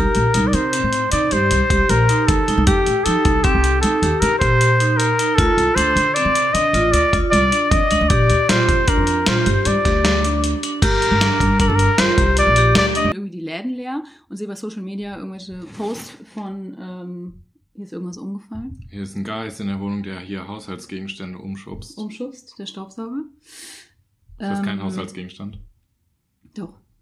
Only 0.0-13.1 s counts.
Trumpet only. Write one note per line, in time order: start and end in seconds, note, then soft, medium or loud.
0.00 0.49 A#4 medium
0.48 0.56 D5 medium
0.54 1.11 C5 medium
1.12 1.34 D5 medium
1.33 1.91 C5 medium
1.90 2.29 A#4 medium
2.28 2.66 A4 medium
2.67 3.06 G4 medium
3.04 3.45 A4 medium
3.44 3.81 G4 medium
3.81 4.22 A4 medium
4.20 4.39 A#4 medium
4.39 4.99 C5 medium
4.97 5.37 A#4 medium
5.35 5.77 A4 medium
5.75 6.16 C5 medium
6.14 6.55 D5 medium
6.53 6.94 D#5 medium
6.92 7.22 D5 medium
7.31 7.72 D5 medium
7.71 8.10 D#5 medium
8.09 8.51 D5 medium
8.49 8.90 C5 medium
8.89 9.29 A#4 medium
9.28 9.68 C5 medium
9.67 10.44 D5 medium
10.84 11.57 A#4 medium
11.61 11.70 A#4 medium
11.68 11.77 A4 medium
11.75 12.01 A#4 medium
12.00 12.38 C5 medium
12.39 12.74 D5 medium
12.77 12.86 D5 loud
12.96 13.12 D#5 medium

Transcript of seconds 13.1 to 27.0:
irgendwie die Läden leer und sehe bei Social Media irgendwelche Posts von, ähm, hier ist irgendwas umgefallen, Hier ist ein Geist in der Wohnung, der hier Haushaltsgegenstände umschubst. umschubst, der Staubsauger. ist das kein Ähm, Haushaltsgegenstand? Doch,